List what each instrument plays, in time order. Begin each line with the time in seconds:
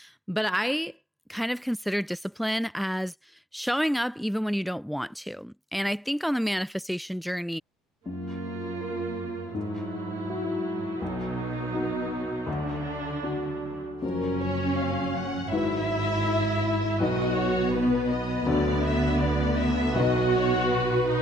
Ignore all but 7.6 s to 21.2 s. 8.05 cello section F#2, grand piano F#2, viola section A#3 F4
8.81 grand piano F4 A#4
9.54 grand piano G#2, cello section G#2, viola section F#3 E4
10.29 grand piano E4 F#4
11.02 grand piano B1, cello section B2, viola section D#4
11.73 grand piano D#4 F#4
12.46 grand piano D2, cello section D3, viola section D4
13.23 grand piano D4 F#4
14.02 double bass section F#1, grand piano F#2 F3 F#3 A#4, cello section F#2, viola section C#4, violin section A#4
14.42 violin section C#5
14.78 violin section F5
15.16 violin section F#5
15.51 double bass section G#1, grand piano G#2 F#3 E4 B4, cello section G#2, viola section E4, violin section E5
17.00 grand piano B1 F#3 D#4 B4, double bass section B1, cello section B2, viola section F#4, violin section D#5
17.37 violin section C#5
17.74 viola section B3, violin section B4
18.10 violin section D#5
18.46 grand piano D2 F#3 D4 A4, double bass section D2, cello section D3, violin section D5
18.84 violin section E5
19.19 violin section D5
19.58 violin section E5
19.95 grand piano B1 F#3 D#4 B4, double bass section B1, cello section B2, viola section F#4, violin section D#5
20.35 violin section C#5
20.71 violin section B4
21.08 viola section D#4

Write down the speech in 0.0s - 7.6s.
but I kind of consider discipline as showing up even when you don't want to. And I think on the manifestation journey